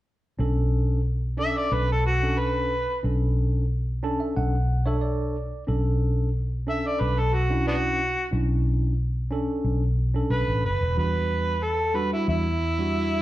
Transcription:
0.39 1.54 B1 loud
0.39 1.00 C#4 medium
0.39 1.00 D4 medium
0.39 1.00 A4 medium
1.37 1.89 C#4 medium
1.37 1.90 D4 medium
1.37 1.90 A4 medium
1.37 1.59 E5 medium
1.58 1.75 D5 medium
1.72 2.86 B1 medium
1.72 1.89 B4 medium
1.92 2.05 A4 medium
2.06 2.41 F#4 medium
2.23 2.72 C#4 medium
2.23 2.72 D4 medium
2.23 2.72 A4 medium
2.39 3.02 B4 medium
3.03 4.19 B1 medium
3.03 3.64 C#4 medium
3.03 3.64 D4 medium
3.03 3.65 A4 medium
4.03 4.54 C#4 medium
4.03 4.54 D4 medium
4.03 4.55 A4 medium
4.03 4.20 A5 medium
4.20 4.34 E5 medium
4.37 5.51 B1 medium
4.37 4.83 F#5 medium
4.86 5.35 D4 medium
4.86 5.36 A4 medium
4.86 5.35 C#5 medium
4.86 5.01 E5 medium
5.01 5.64 D5 medium
5.67 6.83 B1 medium
5.67 6.28 C#4 medium
5.67 6.28 D4 medium
5.67 6.29 A4 medium
6.67 7.18 C#4 medium
6.67 7.18 D4 medium
6.67 7.19 A4 medium
6.67 6.88 E5 medium
6.87 7.03 D5 medium
7.01 8.15 B1 medium
7.01 7.21 B4 medium
7.20 7.36 A4 medium
7.34 7.66 F#4 medium
7.50 7.99 C#4 medium
7.50 8.00 D4 medium
7.50 8.00 E4 medium
7.68 7.76 B3 medium
7.68 7.74 D4 medium
7.68 8.31 F#4 medium
8.31 9.47 B1 loud
8.31 8.92 C#4 medium
8.31 8.93 D4 medium
8.31 8.93 E4 medium
9.31 9.82 C#4 medium
9.31 9.83 D4 medium
9.31 9.83 A4 medium
9.64 10.22 B1 medium
10.14 10.63 C#4 medium
10.14 10.64 D4 medium
10.14 10.64 A4 medium
10.30 10.46 B1 medium
10.30 10.63 B4 medium
10.48 10.62 A1 medium
10.64 10.79 F#1 medium
10.64 10.96 B4 medium
10.81 10.95 E1 medium
10.96 12.11 E2 medium
10.96 11.56 G3 medium
10.96 11.57 D4 medium
10.96 11.57 F#4 medium
10.96 11.65 B4 loud
11.63 11.97 A4 medium
11.94 12.46 G3 medium
11.94 12.46 D4 medium
11.94 12.46 F#4 medium
11.94 12.12 B4 medium
12.13 12.27 E4 medium
12.28 13.22 E2 medium
12.28 13.22 E4 medium
12.79 13.22 G3 medium
12.79 13.22 D4 medium
12.79 13.22 F#4 medium

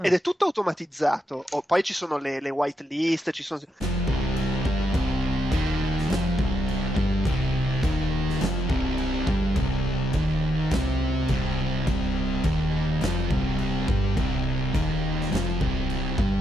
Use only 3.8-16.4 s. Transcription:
3.80 4.06 F1 medium
3.80 4.07 F2 loud
3.80 4.07 F3 loud
3.80 snare loud
4.08 4.61 C1 loud
4.08 4.64 C2 medium
4.08 4.65 C3 loud
4.08 kick loud
4.36 crash medium
4.65 4.92 G1 loud
4.65 4.93 G2 loud
4.65 4.93 G3 loud
4.65 kick loud
4.93 5.48 C1 loud
4.93 5.51 C2 medium
4.93 5.51 C3 loud
4.93 kick loud
4.93 crash medium
5.52 6.06 D#1 medium
5.52 6.08 D#2 medium
5.52 6.09 D#3 loud
5.52 kick loud
5.52 crash medium
5.98 snare soft
6.08 6.37 F1 medium
6.08 6.37 F2 loud
6.08 6.38 F3 loud
6.08 crash medium
6.13 snare loud
6.38 6.93 C1 loud
6.38 6.95 C2 medium
6.38 6.96 C3 loud
6.38 kick loud
6.68 crash medium
6.95 7.23 G1 loud
6.95 7.24 G2 loud
6.95 7.25 G3 loud
6.95 kick loud
7.25 7.79 C1 loud
7.25 7.82 C2 medium
7.25 7.83 C3 loud
7.25 kick loud
7.25 crash medium
7.83 8.37 D#1 loud
7.83 8.40 D#2 medium
7.83 8.40 D#3 loud
7.83 kick loud
7.83 crash medium
8.29 snare soft
8.40 8.68 F1 loud
8.40 8.69 F2 loud
8.40 8.69 F3 medium
8.40 snare loud
8.40 crash medium
8.69 9.24 C1 loud
8.69 9.26 C2 loud
8.69 9.26 C3 loud
8.69 kick loud
8.98 crash medium
9.27 9.54 G1 loud
9.27 9.55 G2 loud
9.27 9.55 G3 loud
9.27 kick loud
9.56 10.10 C1 loud
9.56 10.13 C2 loud
9.56 10.13 C3 loud
9.56 kick loud
9.56 crash medium
10.13 10.68 D#1 medium
10.13 10.70 D#2 loud
10.13 10.71 D#3 loud
10.13 kick loud
10.13 crash medium
10.71 11.25 C2 loud
10.71 11.29 C3 loud
10.71 11.29 C4 loud
10.71 kick loud
10.71 snare loud
10.71 crash medium
11.28 11.83 C1 loud
11.28 11.86 C2 loud
11.28 11.86 C3 loud
11.28 kick loud
11.28 crash medium
11.87 12.41 C1 loud
11.87 12.44 C2 medium
11.87 12.44 C3 loud
11.87 kick loud
11.87 crash medium
12.44 12.98 D#1 medium
12.44 13.01 D#2 loud
12.44 13.02 D#3 medium
12.44 kick loud
12.44 crash medium
13.01 13.29 F1 loud
13.01 13.30 F2 medium
13.01 13.30 F3 loud
13.01 snare loud
13.01 crash medium
13.31 13.84 C1 loud
13.31 13.87 C2 medium
13.31 13.87 C3 medium
13.31 kick loud
13.59 crash medium
13.88 14.15 G1 medium
13.88 14.16 G2 loud
13.88 14.16 G3 loud
13.88 kick loud
14.17 14.71 C1 loud
14.17 14.73 C2 medium
14.17 14.74 C3 loud
14.17 kick loud
14.17 crash medium
14.74 15.28 D#1 medium
14.74 15.31 D#2 loud
14.74 15.31 D#3 loud
14.74 kick loud
14.74 crash medium
15.21 snare soft
15.32 15.59 F1 loud
15.32 15.60 F2 medium
15.32 15.60 F3 loud
15.32 snare loud
15.32 crash medium
15.60 16.15 C1 loud
15.60 16.17 C2 medium
15.60 16.18 C3 loud
15.60 kick loud
15.90 crash medium
16.18 16.41 G1 loud
16.18 16.41 G2 loud
16.18 16.41 G3 loud
16.18 kick loud

